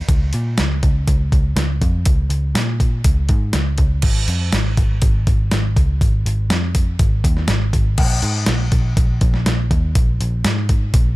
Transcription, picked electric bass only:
0, 0, Header, 1, 2, 480
1, 0, Start_track
1, 0, Tempo, 493421
1, 86, Time_signature, 4, 2, 24, 8
1, 10852, End_track
2, 0, Start_track
2, 0, Title_t, "Picked electric bass"
2, 0, Program_c, 0, 34
2, 81, Note_on_c, 0, 37, 94
2, 308, Note_off_c, 0, 37, 0
2, 332, Note_on_c, 0, 46, 80
2, 553, Note_off_c, 0, 46, 0
2, 579, Note_on_c, 0, 37, 82
2, 798, Note_off_c, 0, 37, 0
2, 809, Note_on_c, 0, 37, 93
2, 1032, Note_off_c, 0, 37, 0
2, 1051, Note_on_c, 0, 37, 91
2, 1273, Note_off_c, 0, 37, 0
2, 1288, Note_on_c, 0, 37, 83
2, 1512, Note_off_c, 0, 37, 0
2, 1518, Note_on_c, 0, 37, 93
2, 1746, Note_off_c, 0, 37, 0
2, 1767, Note_on_c, 0, 41, 85
2, 1991, Note_off_c, 0, 41, 0
2, 2008, Note_on_c, 0, 37, 94
2, 2227, Note_off_c, 0, 37, 0
2, 2233, Note_on_c, 0, 37, 82
2, 2464, Note_off_c, 0, 37, 0
2, 2478, Note_on_c, 0, 46, 92
2, 2932, Note_off_c, 0, 46, 0
2, 2964, Note_on_c, 0, 37, 98
2, 3190, Note_off_c, 0, 37, 0
2, 3201, Note_on_c, 0, 44, 81
2, 3429, Note_off_c, 0, 44, 0
2, 3443, Note_on_c, 0, 37, 86
2, 3670, Note_off_c, 0, 37, 0
2, 3682, Note_on_c, 0, 37, 88
2, 3910, Note_off_c, 0, 37, 0
2, 3920, Note_on_c, 0, 32, 92
2, 4149, Note_off_c, 0, 32, 0
2, 4163, Note_on_c, 0, 41, 79
2, 4390, Note_off_c, 0, 41, 0
2, 4403, Note_on_c, 0, 32, 85
2, 4630, Note_off_c, 0, 32, 0
2, 4643, Note_on_c, 0, 32, 88
2, 4870, Note_off_c, 0, 32, 0
2, 4888, Note_on_c, 0, 32, 95
2, 5113, Note_off_c, 0, 32, 0
2, 5127, Note_on_c, 0, 32, 79
2, 5352, Note_off_c, 0, 32, 0
2, 5373, Note_on_c, 0, 32, 86
2, 5596, Note_off_c, 0, 32, 0
2, 5609, Note_on_c, 0, 37, 78
2, 5833, Note_off_c, 0, 37, 0
2, 5848, Note_on_c, 0, 32, 86
2, 6073, Note_off_c, 0, 32, 0
2, 6087, Note_on_c, 0, 32, 79
2, 6312, Note_off_c, 0, 32, 0
2, 6322, Note_on_c, 0, 41, 84
2, 6775, Note_off_c, 0, 41, 0
2, 6805, Note_on_c, 0, 32, 86
2, 7031, Note_off_c, 0, 32, 0
2, 7045, Note_on_c, 0, 39, 83
2, 7272, Note_off_c, 0, 39, 0
2, 7280, Note_on_c, 0, 32, 93
2, 7509, Note_off_c, 0, 32, 0
2, 7523, Note_on_c, 0, 32, 83
2, 7750, Note_off_c, 0, 32, 0
2, 7766, Note_on_c, 0, 34, 86
2, 7992, Note_off_c, 0, 34, 0
2, 8004, Note_on_c, 0, 44, 80
2, 8230, Note_off_c, 0, 44, 0
2, 8245, Note_on_c, 0, 34, 81
2, 8471, Note_off_c, 0, 34, 0
2, 8487, Note_on_c, 0, 34, 77
2, 8712, Note_off_c, 0, 34, 0
2, 8725, Note_on_c, 0, 34, 89
2, 8951, Note_off_c, 0, 34, 0
2, 8963, Note_on_c, 0, 34, 86
2, 9190, Note_off_c, 0, 34, 0
2, 9212, Note_on_c, 0, 34, 80
2, 9435, Note_off_c, 0, 34, 0
2, 9444, Note_on_c, 0, 39, 85
2, 9670, Note_off_c, 0, 39, 0
2, 9684, Note_on_c, 0, 34, 84
2, 9910, Note_off_c, 0, 34, 0
2, 9929, Note_on_c, 0, 34, 76
2, 10153, Note_off_c, 0, 34, 0
2, 10166, Note_on_c, 0, 44, 86
2, 10616, Note_off_c, 0, 44, 0
2, 10640, Note_on_c, 0, 34, 95
2, 10852, Note_off_c, 0, 34, 0
2, 10852, End_track
0, 0, End_of_file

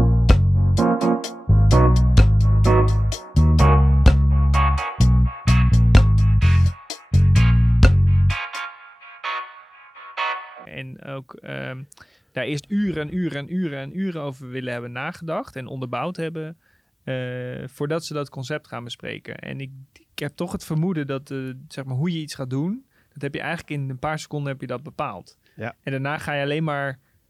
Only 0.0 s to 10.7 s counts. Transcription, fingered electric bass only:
0, 0, Header, 1, 2, 480
1, 0, Start_track
1, 0, Tempo, 941915
1, 1590, Time_signature, 4, 2, 24, 8
1, 5429, End_track
2, 0, Start_track
2, 0, Title_t, "Fingered electric bass"
2, 0, Program_c, 0, 33
2, 0, Note_on_c, 0, 34, 77
2, 142, Note_off_c, 0, 34, 0
2, 153, Note_on_c, 0, 30, 82
2, 380, Note_off_c, 0, 30, 0
2, 760, Note_on_c, 0, 32, 82
2, 868, Note_off_c, 0, 32, 0
2, 878, Note_on_c, 0, 35, 89
2, 1102, Note_off_c, 0, 35, 0
2, 1111, Note_on_c, 0, 32, 92
2, 1570, Note_off_c, 0, 32, 0
2, 1715, Note_on_c, 0, 39, 84
2, 1825, Note_off_c, 0, 39, 0
2, 1835, Note_on_c, 0, 37, 88
2, 2061, Note_off_c, 0, 37, 0
2, 2071, Note_on_c, 0, 37, 84
2, 2416, Note_off_c, 0, 37, 0
2, 2549, Note_on_c, 0, 35, 100
2, 2666, Note_off_c, 0, 35, 0
2, 2789, Note_on_c, 0, 35, 79
2, 2906, Note_off_c, 0, 35, 0
2, 2914, Note_on_c, 0, 34, 84
2, 3025, Note_off_c, 0, 34, 0
2, 3033, Note_on_c, 0, 32, 94
2, 3260, Note_off_c, 0, 32, 0
2, 3273, Note_on_c, 0, 29, 82
2, 3388, Note_off_c, 0, 29, 0
2, 3636, Note_on_c, 0, 30, 80
2, 3746, Note_off_c, 0, 30, 0
2, 3752, Note_on_c, 0, 34, 76
2, 3979, Note_off_c, 0, 34, 0
2, 3992, Note_on_c, 0, 30, 82
2, 4219, Note_off_c, 0, 30, 0
2, 5429, End_track
0, 0, End_of_file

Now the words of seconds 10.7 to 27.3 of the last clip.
En ook ehm, daar eerst uren en uren en uren en uren over willen hebben nagedacht en onderbouwd hebben. voordat ze dat concept gaan bespreken. En ik, ik heb toch het vermoeden dat zeg maar, hoe je iets gaat doen, dat heb je eigenlijk in een paar seconden heb je dat bepaald. Ja. En daarna ga je alleen maar